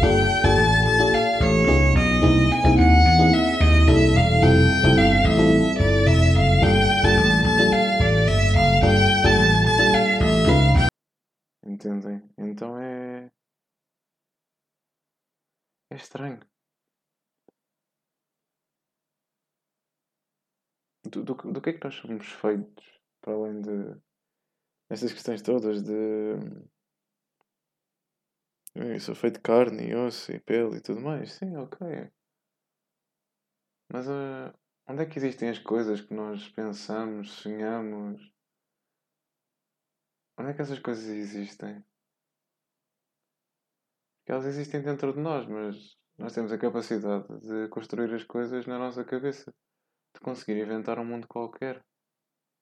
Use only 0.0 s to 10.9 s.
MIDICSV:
0, 0, Header, 1, 4, 480
1, 0, Start_track
1, 0, Tempo, 549602
1, 28, Time_signature, 4, 2, 24, 8
1, 9510, End_track
2, 0, Start_track
2, 0, Title_t, "Violin"
2, 0, Program_c, 0, 40
2, 24, Note_on_c, 0, 79, 93
2, 385, Note_on_c, 0, 81, 93
2, 398, Note_off_c, 0, 79, 0
2, 740, Note_off_c, 0, 81, 0
2, 745, Note_on_c, 0, 81, 87
2, 998, Note_on_c, 0, 77, 76
2, 1011, Note_off_c, 0, 81, 0
2, 1242, Note_on_c, 0, 73, 85
2, 1255, Note_off_c, 0, 77, 0
2, 1708, Note_off_c, 0, 73, 0
2, 1714, Note_on_c, 0, 75, 85
2, 2198, Note_on_c, 0, 80, 79
2, 2211, Note_off_c, 0, 75, 0
2, 2426, Note_off_c, 0, 80, 0
2, 2431, Note_on_c, 0, 78, 89
2, 2911, Note_on_c, 0, 76, 82
2, 2924, Note_off_c, 0, 78, 0
2, 3148, Note_on_c, 0, 75, 84
2, 3161, Note_off_c, 0, 76, 0
2, 3386, Note_on_c, 0, 76, 85
2, 3399, Note_off_c, 0, 75, 0
2, 3635, Note_on_c, 0, 77, 84
2, 3648, Note_off_c, 0, 76, 0
2, 3865, Note_on_c, 0, 79, 102
2, 3878, Note_off_c, 0, 77, 0
2, 4345, Note_on_c, 0, 77, 86
2, 4358, Note_off_c, 0, 79, 0
2, 4581, Note_on_c, 0, 76, 83
2, 4594, Note_off_c, 0, 77, 0
2, 5045, Note_off_c, 0, 76, 0
2, 5050, Note_on_c, 0, 74, 76
2, 5298, Note_on_c, 0, 76, 86
2, 5311, Note_off_c, 0, 74, 0
2, 5499, Note_off_c, 0, 76, 0
2, 5499, Note_on_c, 0, 76, 61
2, 5551, Note_on_c, 0, 77, 79
2, 5564, Note_off_c, 0, 76, 0
2, 5783, Note_on_c, 0, 79, 91
2, 5796, Note_off_c, 0, 77, 0
2, 6151, Note_on_c, 0, 81, 88
2, 6164, Note_off_c, 0, 79, 0
2, 6501, Note_off_c, 0, 81, 0
2, 6506, Note_on_c, 0, 81, 88
2, 6746, Note_on_c, 0, 77, 86
2, 6759, Note_off_c, 0, 81, 0
2, 6994, Note_on_c, 0, 74, 77
2, 7007, Note_off_c, 0, 77, 0
2, 7228, Note_on_c, 0, 76, 89
2, 7241, Note_off_c, 0, 74, 0
2, 7468, Note_off_c, 0, 76, 0
2, 7476, Note_on_c, 0, 77, 90
2, 7696, Note_off_c, 0, 77, 0
2, 7718, Note_on_c, 0, 79, 100
2, 8080, Note_on_c, 0, 81, 97
2, 8094, Note_off_c, 0, 79, 0
2, 8434, Note_off_c, 0, 81, 0
2, 8443, Note_on_c, 0, 81, 89
2, 8681, Note_on_c, 0, 77, 85
2, 8694, Note_off_c, 0, 81, 0
2, 8912, Note_off_c, 0, 77, 0
2, 8918, Note_on_c, 0, 76, 85
2, 9159, Note_on_c, 0, 77, 92
2, 9172, Note_off_c, 0, 76, 0
2, 9394, Note_off_c, 0, 77, 0
2, 9408, Note_on_c, 0, 79, 91
2, 9510, Note_off_c, 0, 79, 0
2, 9510, End_track
3, 0, Start_track
3, 0, Title_t, "FM electric piano"
3, 0, Program_c, 1, 5
3, 0, Control_c, 1, 64, 127
3, 0, Note_on_c, 1, 58, 67
3, 0, Note_on_c, 1, 62, 61
3, 0, Note_on_c, 1, 65, 61
3, 0, Note_on_c, 1, 67, 62
3, 0, Note_on_c, 1, 69, 71
3, 25, Note_off_c, 1, 58, 0
3, 25, Note_off_c, 1, 65, 0
3, 25, Note_on_c, 1, 58, 61
3, 25, Note_on_c, 1, 65, 61
3, 26, Note_off_c, 1, 62, 0
3, 26, Note_on_c, 1, 62, 57
3, 31, Note_off_c, 1, 67, 0
3, 31, Note_on_c, 1, 67, 58
3, 33, Note_off_c, 1, 69, 0
3, 33, Note_on_c, 1, 69, 69
3, 242, Note_off_c, 1, 58, 0
3, 242, Note_off_c, 1, 65, 0
3, 243, Note_off_c, 1, 62, 0
3, 245, Note_off_c, 1, 67, 0
3, 247, Note_off_c, 1, 69, 0
3, 379, Note_on_c, 1, 58, 64
3, 384, Note_on_c, 1, 62, 60
3, 386, Note_on_c, 1, 65, 63
3, 388, Note_on_c, 1, 69, 75
3, 391, Note_on_c, 1, 67, 62
3, 672, Note_off_c, 1, 58, 0
3, 674, Note_off_c, 1, 62, 0
3, 675, Note_off_c, 1, 65, 0
3, 676, Note_off_c, 1, 69, 0
3, 677, Note_off_c, 1, 67, 0
3, 861, Note_on_c, 1, 58, 65
3, 867, Note_on_c, 1, 65, 60
3, 869, Note_on_c, 1, 62, 63
3, 873, Note_on_c, 1, 67, 63
3, 877, Note_on_c, 1, 69, 73
3, 1441, Note_off_c, 1, 58, 0
3, 1444, Note_off_c, 1, 62, 0
3, 1444, Note_off_c, 1, 65, 0
3, 1446, Note_off_c, 1, 67, 0
3, 1448, Note_off_c, 1, 69, 0
3, 1458, Note_on_c, 1, 59, 74
3, 1465, Note_on_c, 1, 61, 65
3, 1466, Note_on_c, 1, 63, 65
3, 1469, Note_on_c, 1, 65, 64
3, 1469, Note_on_c, 1, 68, 76
3, 1478, Control_c, 1, 64, 0
3, 1644, Control_c, 1, 64, 127
3, 1847, Note_off_c, 1, 59, 0
3, 1850, Note_off_c, 1, 61, 0
3, 1851, Note_off_c, 1, 63, 0
3, 1852, Note_off_c, 1, 68, 0
3, 1853, Note_off_c, 1, 65, 0
3, 1936, Note_on_c, 1, 58, 65
3, 1938, Note_on_c, 1, 60, 60
3, 1944, Note_on_c, 1, 63, 60
3, 1945, Note_on_c, 1, 64, 60
3, 1945, Note_on_c, 1, 68, 72
3, 1959, Control_c, 1, 64, 0
3, 2090, Control_c, 1, 64, 127
3, 2158, Note_off_c, 1, 58, 0
3, 2159, Note_off_c, 1, 60, 0
3, 2162, Note_off_c, 1, 63, 0
3, 2162, Note_off_c, 1, 64, 0
3, 2162, Note_off_c, 1, 68, 0
3, 2303, Note_on_c, 1, 58, 65
3, 2305, Note_on_c, 1, 60, 62
3, 2310, Note_on_c, 1, 63, 64
3, 2315, Note_on_c, 1, 64, 63
3, 2317, Note_on_c, 1, 68, 71
3, 2593, Note_off_c, 1, 58, 0
3, 2594, Note_off_c, 1, 60, 0
3, 2597, Note_off_c, 1, 63, 0
3, 2599, Note_off_c, 1, 64, 0
3, 2600, Note_off_c, 1, 68, 0
3, 2780, Note_on_c, 1, 58, 71
3, 2783, Note_on_c, 1, 60, 61
3, 2785, Note_on_c, 1, 63, 61
3, 2791, Note_on_c, 1, 64, 65
3, 2794, Note_on_c, 1, 68, 78
3, 3360, Note_off_c, 1, 58, 0
3, 3362, Note_off_c, 1, 60, 0
3, 3362, Note_off_c, 1, 63, 0
3, 3365, Note_off_c, 1, 64, 0
3, 3367, Note_off_c, 1, 68, 0
3, 3384, Note_on_c, 1, 58, 66
3, 3385, Note_on_c, 1, 55, 67
3, 3386, Note_on_c, 1, 62, 62
3, 3387, Note_on_c, 1, 64, 69
3, 3394, Note_on_c, 1, 69, 76
3, 3397, Control_c, 1, 64, 0
3, 3537, Control_c, 1, 64, 127
3, 3770, Note_off_c, 1, 55, 0
3, 3770, Note_off_c, 1, 58, 0
3, 3771, Note_off_c, 1, 62, 0
3, 3771, Note_off_c, 1, 64, 0
3, 3775, Note_off_c, 1, 69, 0
3, 3859, Note_on_c, 1, 55, 63
3, 3865, Note_on_c, 1, 60, 57
3, 3866, Note_on_c, 1, 64, 59
3, 3866, Note_on_c, 1, 65, 58
3, 3867, Note_on_c, 1, 69, 74
3, 3878, Control_c, 1, 64, 0
3, 4009, Control_c, 1, 64, 127
3, 4079, Note_off_c, 1, 55, 0
3, 4082, Note_off_c, 1, 60, 0
3, 4083, Note_off_c, 1, 64, 0
3, 4083, Note_off_c, 1, 65, 0
3, 4083, Note_off_c, 1, 69, 0
3, 4219, Note_on_c, 1, 55, 68
3, 4222, Note_on_c, 1, 60, 66
3, 4228, Note_on_c, 1, 64, 64
3, 4230, Note_on_c, 1, 69, 74
3, 4232, Note_on_c, 1, 65, 60
3, 4512, Note_off_c, 1, 55, 0
3, 4513, Note_off_c, 1, 60, 0
3, 4516, Note_off_c, 1, 64, 0
3, 4517, Note_off_c, 1, 69, 0
3, 4518, Note_off_c, 1, 65, 0
3, 4691, Note_on_c, 1, 55, 65
3, 4694, Note_on_c, 1, 60, 59
3, 4698, Note_on_c, 1, 64, 63
3, 4704, Note_on_c, 1, 65, 60
3, 4708, Note_on_c, 1, 69, 72
3, 5276, Note_off_c, 1, 55, 0
3, 5277, Note_off_c, 1, 60, 0
3, 5279, Note_off_c, 1, 64, 0
3, 5282, Note_off_c, 1, 65, 0
3, 5284, Note_off_c, 1, 69, 0
3, 5775, Note_on_c, 1, 55, 61
3, 5777, Note_on_c, 1, 58, 56
3, 5784, Note_on_c, 1, 62, 54
3, 5785, Note_on_c, 1, 69, 68
3, 5787, Note_on_c, 1, 65, 55
3, 5799, Control_c, 1, 64, 0
3, 5940, Control_c, 1, 64, 127
3, 5997, Note_off_c, 1, 55, 0
3, 5998, Note_off_c, 1, 58, 0
3, 6002, Note_off_c, 1, 62, 0
3, 6002, Note_off_c, 1, 69, 0
3, 6003, Note_off_c, 1, 65, 0
3, 6146, Note_on_c, 1, 55, 64
3, 6146, Note_on_c, 1, 58, 60
3, 6150, Note_on_c, 1, 62, 60
3, 6153, Note_on_c, 1, 69, 72
3, 6154, Note_on_c, 1, 65, 58
3, 6435, Note_off_c, 1, 55, 0
3, 6435, Note_off_c, 1, 58, 0
3, 6437, Note_off_c, 1, 62, 0
3, 6438, Note_off_c, 1, 69, 0
3, 6439, Note_off_c, 1, 65, 0
3, 6622, Note_on_c, 1, 55, 68
3, 6627, Note_on_c, 1, 58, 63
3, 6629, Note_on_c, 1, 62, 63
3, 6632, Note_on_c, 1, 65, 59
3, 6633, Note_on_c, 1, 69, 71
3, 7201, Note_off_c, 1, 55, 0
3, 7203, Note_off_c, 1, 58, 0
3, 7204, Note_off_c, 1, 62, 0
3, 7206, Note_off_c, 1, 65, 0
3, 7206, Note_off_c, 1, 69, 0
3, 7705, Note_on_c, 1, 55, 63
3, 7705, Note_on_c, 1, 58, 59
3, 7706, Note_on_c, 1, 62, 58
3, 7712, Note_on_c, 1, 65, 59
3, 7713, Note_on_c, 1, 69, 71
3, 7923, Note_off_c, 1, 55, 0
3, 7923, Note_off_c, 1, 58, 0
3, 7923, Note_off_c, 1, 62, 0
3, 7926, Note_off_c, 1, 65, 0
3, 7927, Note_off_c, 1, 69, 0
3, 8066, Note_on_c, 1, 55, 68
3, 8069, Note_on_c, 1, 58, 63
3, 8069, Note_on_c, 1, 62, 59
3, 8075, Note_on_c, 1, 65, 60
3, 8076, Note_on_c, 1, 69, 81
3, 8355, Note_off_c, 1, 55, 0
3, 8356, Note_off_c, 1, 58, 0
3, 8357, Note_off_c, 1, 62, 0
3, 8359, Note_off_c, 1, 65, 0
3, 8360, Note_off_c, 1, 69, 0
3, 8543, Note_on_c, 1, 58, 61
3, 8545, Note_on_c, 1, 55, 73
3, 8547, Note_on_c, 1, 62, 64
3, 8551, Note_on_c, 1, 65, 65
3, 8554, Note_on_c, 1, 69, 76
3, 9122, Note_off_c, 1, 58, 0
3, 9123, Note_off_c, 1, 55, 0
3, 9124, Note_off_c, 1, 62, 0
3, 9126, Note_off_c, 1, 65, 0
3, 9127, Note_off_c, 1, 69, 0
3, 9148, Note_on_c, 1, 56, 76
3, 9149, Note_on_c, 1, 61, 68
3, 9149, Note_on_c, 1, 63, 67
3, 9149, Note_on_c, 1, 65, 64
3, 9159, Control_c, 1, 64, 0
3, 9159, Note_on_c, 1, 71, 82
3, 9298, Control_c, 1, 64, 127
3, 9510, Note_off_c, 1, 56, 0
3, 9510, Note_off_c, 1, 61, 0
3, 9510, Note_off_c, 1, 63, 0
3, 9510, Note_off_c, 1, 65, 0
3, 9510, Note_off_c, 1, 71, 0
3, 9510, End_track
4, 0, Start_track
4, 0, Title_t, "Slap bass"
4, 0, Program_c, 2, 36
4, 17, Note_on_c, 2, 31, 99
4, 224, Note_off_c, 2, 31, 0
4, 381, Note_on_c, 2, 31, 86
4, 502, Note_off_c, 2, 31, 0
4, 502, Note_on_c, 2, 33, 80
4, 745, Note_off_c, 2, 33, 0
4, 745, Note_on_c, 2, 34, 75
4, 949, Note_off_c, 2, 34, 0
4, 1224, Note_on_c, 2, 33, 79
4, 1429, Note_off_c, 2, 33, 0
4, 1460, Note_on_c, 2, 37, 85
4, 1666, Note_off_c, 2, 37, 0
4, 1703, Note_on_c, 2, 35, 87
4, 1908, Note_off_c, 2, 35, 0
4, 1948, Note_on_c, 2, 36, 90
4, 2151, Note_off_c, 2, 36, 0
4, 2305, Note_on_c, 2, 36, 94
4, 2408, Note_off_c, 2, 36, 0
4, 2428, Note_on_c, 2, 39, 83
4, 2631, Note_off_c, 2, 39, 0
4, 2667, Note_on_c, 2, 40, 86
4, 2870, Note_off_c, 2, 40, 0
4, 3146, Note_on_c, 2, 39, 82
4, 3350, Note_off_c, 2, 39, 0
4, 3382, Note_on_c, 2, 36, 95
4, 3587, Note_off_c, 2, 36, 0
4, 3623, Note_on_c, 2, 28, 79
4, 3828, Note_off_c, 2, 28, 0
4, 3863, Note_on_c, 2, 29, 92
4, 4068, Note_off_c, 2, 29, 0
4, 4223, Note_on_c, 2, 29, 96
4, 4326, Note_off_c, 2, 29, 0
4, 4343, Note_on_c, 2, 31, 87
4, 4548, Note_off_c, 2, 31, 0
4, 4579, Note_on_c, 2, 33, 74
4, 4887, Note_off_c, 2, 33, 0
4, 5060, Note_on_c, 2, 31, 77
4, 5266, Note_off_c, 2, 31, 0
4, 5303, Note_on_c, 2, 29, 76
4, 5508, Note_off_c, 2, 29, 0
4, 5546, Note_on_c, 2, 30, 88
4, 5750, Note_off_c, 2, 30, 0
4, 5782, Note_on_c, 2, 31, 91
4, 5987, Note_off_c, 2, 31, 0
4, 6140, Note_on_c, 2, 31, 85
4, 6245, Note_off_c, 2, 31, 0
4, 6261, Note_on_c, 2, 33, 75
4, 6467, Note_off_c, 2, 33, 0
4, 6499, Note_on_c, 2, 34, 82
4, 6706, Note_off_c, 2, 34, 0
4, 6982, Note_on_c, 2, 33, 75
4, 7228, Note_off_c, 2, 33, 0
4, 7228, Note_on_c, 2, 31, 73
4, 7431, Note_off_c, 2, 31, 0
4, 7467, Note_on_c, 2, 30, 75
4, 7670, Note_off_c, 2, 30, 0
4, 7704, Note_on_c, 2, 31, 91
4, 7909, Note_off_c, 2, 31, 0
4, 8069, Note_on_c, 2, 31, 90
4, 8191, Note_off_c, 2, 31, 0
4, 8191, Note_on_c, 2, 33, 80
4, 8434, Note_off_c, 2, 33, 0
4, 8434, Note_on_c, 2, 34, 75
4, 8635, Note_off_c, 2, 34, 0
4, 8910, Note_on_c, 2, 33, 79
4, 9113, Note_off_c, 2, 33, 0
4, 9148, Note_on_c, 2, 37, 85
4, 9351, Note_off_c, 2, 37, 0
4, 9389, Note_on_c, 2, 35, 90
4, 9510, Note_off_c, 2, 35, 0
4, 9510, End_track
0, 0, End_of_file